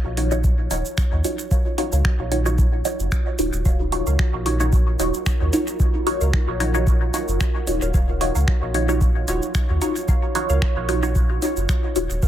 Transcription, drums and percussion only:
0.17 open hi-hat
0.32 cabasa
0.44 kick, cabasa
0.71 open hi-hat, cabasa
0.85 cabasa
0.98 finger snap, kick, cabasa
1.24 open hi-hat, cabasa
1.39 cabasa
1.51 kick, cabasa
1.78 open hi-hat
1.92 cabasa
2.05 finger snap, kick
2.32 open hi-hat
2.46 cabasa
2.58 kick, cabasa
2.85 open hi-hat, cabasa
3.00 cabasa
3.12 finger snap, kick, cabasa
3.39 open hi-hat, cabasa
3.53 cabasa
3.65 kick, cabasa
3.92 open hi-hat
4.07 cabasa
4.19 finger snap, kick
4.46 open hi-hat
4.60 cabasa
4.73 kick, cabasa
5.00 open hi-hat, cabasa
5.14 cabasa
5.26 finger snap, kick, cabasa
5.53 open hi-hat, cabasa
5.67 cabasa
5.80 kick, cabasa
6.07 open hi-hat
6.21 cabasa
6.33 finger snap, kick
6.60 open hi-hat
6.75 cabasa
6.87 kick, cabasa
7.14 open hi-hat, cabasa
7.28 cabasa
7.41 finger snap, kick, cabasa
7.67 open hi-hat, cabasa
7.82 cabasa
7.94 kick, cabasa
8.21 open hi-hat
8.35 cabasa
8.48 finger snap, kick
8.74 open hi-hat
8.89 cabasa
9.01 kick, cabasa
9.28 open hi-hat, cabasa
9.42 cabasa
9.55 finger snap, kick, cabasa
9.82 open hi-hat, cabasa
9.96 cabasa
10.08 kick, cabasa
10.35 open hi-hat
10.49 cabasa
10.62 finger snap, kick
10.89 open hi-hat
11.03 cabasa
11.15 kick, cabasa
11.42 open hi-hat, cabasa
11.57 cabasa
11.69 finger snap, kick, cabasa
11.96 open hi-hat, cabasa
12.10 cabasa
12.23 kick, cabasa

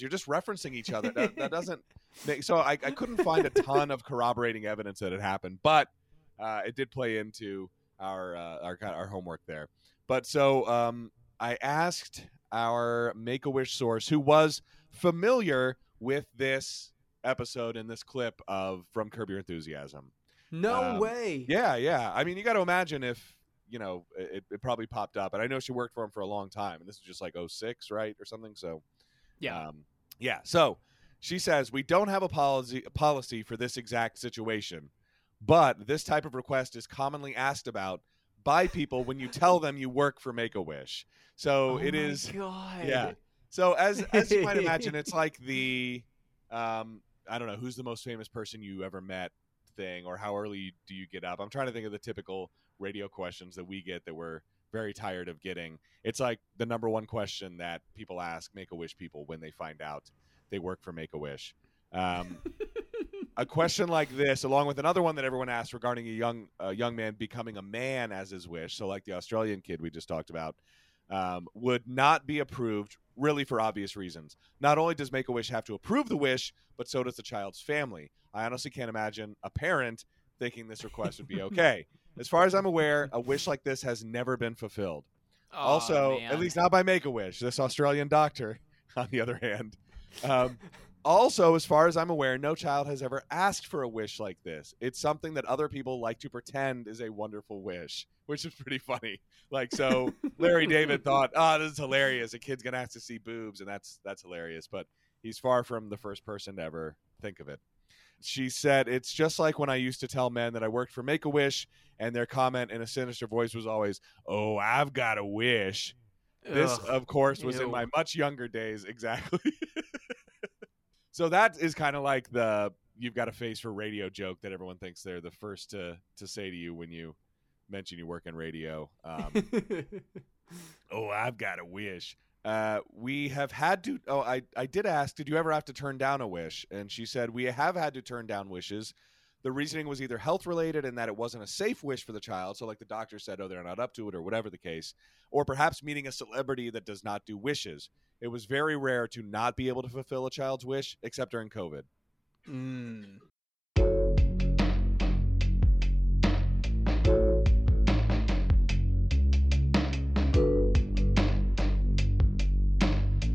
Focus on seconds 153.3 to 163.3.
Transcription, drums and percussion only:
153.76 kick, closed hi-hat
154.18 kick, closed hi-hat
154.40 closed hi-hat
154.59 snare, closed hi-hat
155.00 snare, closed hi-hat
155.41 closed hi-hat
155.63 kick
155.82 closed hi-hat
156.23 snare, closed hi-hat
156.64 closed hi-hat
156.87 snare
157.05 kick, closed hi-hat
157.46 kick, closed hi-hat
157.68 kick
157.87 snare, closed hi-hat
158.10 snare
158.28 snare, closed hi-hat
158.50 kick
158.69 closed hi-hat
159.11 closed hi-hat
159.33 closed hi-hat
159.52 closed hi-hat
159.74 snare
159.93 closed hi-hat
160.16 snare
160.34 kick, closed hi-hat
160.75 kick, closed hi-hat
160.97 closed hi-hat
161.16 snare, closed hi-hat
161.58 snare, closed hi-hat
161.98 closed hi-hat
162.20 kick
162.39 closed hi-hat
162.81 snare, closed hi-hat
163.22 closed hi-hat

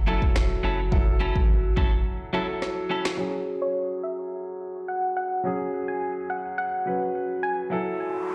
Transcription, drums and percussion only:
0.22 kick
0.36 finger snap, cross-stick, snare
0.92 kick
1.36 kick
1.77 kick
2.62 cross-stick, snare
3.05 finger snap, snare

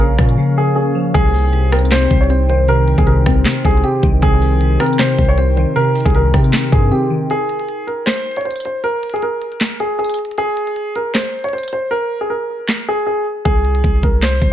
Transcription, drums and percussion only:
0.19 kick, cross-stick, closed hi-hat
0.29 closed hi-hat
1.15 kick, closed hi-hat
1.34 open hi-hat
1.53 closed hi-hat
1.72 cross-stick, closed hi-hat
1.79 closed hi-hat
1.85 closed hi-hat
1.92 snare, clap, closed hi-hat
2.11 kick, closed hi-hat
2.17 closed hi-hat
2.24 closed hi-hat
2.30 closed hi-hat
2.50 closed hi-hat
2.68 closed hi-hat
2.88 closed hi-hat
2.98 kick, closed hi-hat
3.07 closed hi-hat
3.26 kick, cross-stick, closed hi-hat
3.45 snare, clap, closed hi-hat
3.65 kick, closed hi-hat
3.71 closed hi-hat
3.77 closed hi-hat
3.84 closed hi-hat
4.03 kick, closed hi-hat
4.22 kick, closed hi-hat
4.42 open hi-hat
4.61 closed hi-hat
4.80 cross-stick, closed hi-hat
4.86 closed hi-hat
4.93 closed hi-hat
4.99 snare, clap, closed hi-hat
5.18 kick, closed hi-hat
5.25 closed hi-hat
5.31 closed hi-hat
5.38 closed hi-hat
5.57 closed hi-hat
5.76 closed hi-hat
5.95 closed hi-hat, open hi-hat
6.01 closed hi-hat
6.06 kick, closed hi-hat
6.10 closed hi-hat
6.15 closed hi-hat
6.34 kick, cross-stick, closed hi-hat
6.44 closed hi-hat
6.53 snare, clap, closed hi-hat
6.72 kick, closed hi-hat
7.30 closed hi-hat
7.49 closed hi-hat
7.60 closed hi-hat
7.69 closed hi-hat
7.88 closed hi-hat
8.07 snare, clap, closed hi-hat
8.12 closed hi-hat
8.17 closed hi-hat
8.22 closed hi-hat
8.26 closed hi-hat
8.31 closed hi-hat
8.36 closed hi-hat
8.41 closed hi-hat
8.46 closed hi-hat
8.51 closed hi-hat
8.56 closed hi-hat
8.60 closed hi-hat
8.65 closed hi-hat
8.84 closed hi-hat
9.03 closed hi-hat
9.10 closed hi-hat
9.16 closed hi-hat
9.22 closed hi-hat
9.42 closed hi-hat
9.52 closed hi-hat
9.61 snare, clap, closed hi-hat
9.80 closed hi-hat
9.99 closed hi-hat
10.04 closed hi-hat
10.10 closed hi-hat
10.14 closed hi-hat
10.19 closed hi-hat
10.25 closed hi-hat
10.31 closed hi-hat
10.38 closed hi-hat
10.57 closed hi-hat
10.67 closed hi-hat
10.76 closed hi-hat
10.96 closed hi-hat
11.15 snare, clap, closed hi-hat
11.20 closed hi-hat
11.25 closed hi-hat
11.29 closed hi-hat
11.34 closed hi-hat
11.39 closed hi-hat
11.44 closed hi-hat
11.49 closed hi-hat
11.53 closed hi-hat
11.58 closed hi-hat
11.63 closed hi-hat
11.68 closed hi-hat
11.73 closed hi-hat
12.69 snare, clap
13.45 kick, closed hi-hat
13.65 closed hi-hat
13.75 closed hi-hat
13.84 kick, closed hi-hat
14.03 kick, closed hi-hat
14.22 snare, clap, closed hi-hat
14.27 closed hi-hat
14.33 closed hi-hat
14.37 closed hi-hat
14.42 kick, closed hi-hat
14.47 closed hi-hat

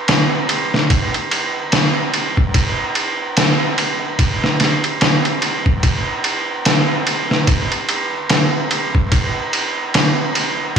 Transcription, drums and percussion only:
0.08 snare, ride
0.49 ride
0.74 snare
0.90 kick, ride
1.14 ride
1.31 ride
1.72 snare, ride
2.14 ride
2.37 kick
2.54 kick, ride
2.95 ride
3.37 snare, ride
3.78 ride
4.19 kick, ride
4.44 snare
4.60 snare, ride
4.84 ride
5.01 snare, ride
5.25 ride
5.42 ride
5.66 kick
5.83 kick, ride
6.24 ride
6.65 snare, ride
7.07 ride
7.31 snare
7.47 kick, ride
7.72 ride
7.89 ride
8.30 snare, ride
8.71 ride
8.95 kick
9.12 kick, ride
9.53 ride
9.94 snare, ride
10.35 ride

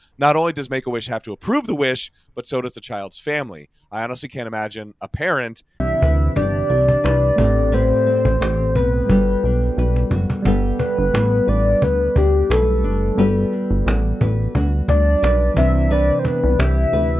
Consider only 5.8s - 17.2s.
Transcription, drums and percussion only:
6.02 cajon bass
6.20 cajon slap
6.36 cajon bass
6.70 cajon slap
6.88 cajon bass, cajon slap
7.06 cajon slap
7.22 cajon slap
7.38 cajon bass
7.57 cajon slap
7.73 cajon slap
8.07 cajon slap
8.25 cajon bass
8.42 cajon slap
8.76 cajon bass
8.93 cajon slap
9.09 cajon bass
9.29 cajon slap
9.43 cajon slap
9.62 cajon slap
9.78 cajon slap
9.96 cajon slap
10.11 cajon bass
10.30 cajon bass
10.45 cajon bass
10.79 cajon bass
10.98 cajon slap
11.15 cajon slap
11.47 cajon slap
11.66 cajon slap
11.82 cajon bass
12.16 cajon bass
12.35 cajon slap
12.51 cajon slap
12.68 cajon slap
13.03 cajon slap
13.19 cajon slap
13.53 cajon slap
13.71 cajon slap
13.88 cajon slap
14.21 cajon bass
14.39 cajon slap
14.55 cajon bass
14.89 cajon bass
15.07 cajon slap
15.24 cajon slap
15.41 cajon slap
15.57 cajon bass
15.75 cajon slap
16.25 cajon bass
16.43 cajon slap
16.60 cajon slap
16.92 cajon slap
17.11 cajon slap

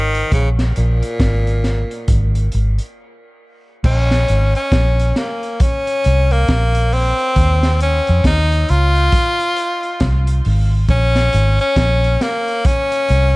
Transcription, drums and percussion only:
0.15 closed hi-hat
0.32 kick, closed hi-hat
0.59 snare, closed hi-hat
0.76 closed hi-hat
1.02 closed hi-hat
1.20 kick, snare, closed hi-hat
1.47 closed hi-hat
1.64 snare, closed hi-hat
1.91 closed hi-hat
2.08 kick, closed hi-hat
2.35 closed hi-hat
2.52 closed hi-hat
2.78 closed hi-hat
3.84 kick, crash
4.11 snare, closed hi-hat
4.28 closed hi-hat
4.55 closed hi-hat
4.72 kick, snare, closed hi-hat
5.00 closed hi-hat
5.16 snare, closed hi-hat
5.43 closed hi-hat
5.60 kick, closed hi-hat
5.87 closed hi-hat
6.04 closed hi-hat
6.31 closed hi-hat
6.48 kick, snare, closed hi-hat
6.75 closed hi-hat
6.92 open hi-hat
7.19 closed hi-hat
7.36 kick, closed hi-hat
7.63 snare, closed hi-hat
7.80 closed hi-hat
8.07 closed hi-hat
8.24 kick, snare, closed hi-hat
8.52 closed hi-hat
8.69 closed hi-hat
8.95 closed hi-hat
9.12 kick, closed hi-hat
9.40 closed hi-hat
9.56 closed hi-hat
9.83 closed hi-hat
10.00 kick, snare, closed hi-hat
10.27 closed hi-hat
10.45 open hi-hat
10.89 kick, closed hi-hat
11.16 snare, closed hi-hat
11.33 closed hi-hat
11.59 closed hi-hat
11.76 kick, snare, closed hi-hat
12.04 closed hi-hat
12.21 snare, closed hi-hat
12.48 closed hi-hat
12.65 kick, closed hi-hat
12.92 closed hi-hat
13.09 closed hi-hat

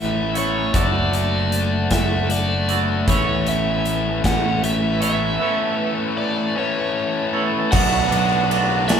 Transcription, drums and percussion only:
0.35 closed hi-hat
0.74 kick, closed hi-hat
1.13 closed hi-hat
1.52 closed hi-hat
1.91 kick, snare, closed hi-hat
2.30 closed hi-hat
2.69 closed hi-hat
3.08 kick, closed hi-hat
3.47 closed hi-hat
3.85 closed hi-hat
4.24 kick, snare, closed hi-hat
4.64 closed hi-hat
5.02 closed hi-hat
7.73 kick, clap, crash
8.12 clap, ride
8.30 clap
8.51 ride
8.70 clap
8.89 snare, clap, ride

